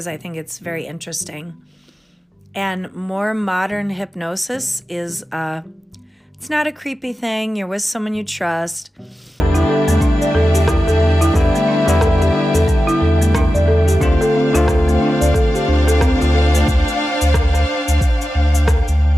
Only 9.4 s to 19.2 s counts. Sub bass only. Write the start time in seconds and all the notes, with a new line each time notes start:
Already playing: E2
9.88 E2
10.34 E2
10.88 E2
11.34 E2
11.88 E2
12.54 E2
13.01 E2
13.54 E2
14.02 D2
14.55 D2
15.21 D2
15.68 D2
16.21 D2
16.68 D2
17.22 D2
17.88 D2
18.35 D2
18.88 D2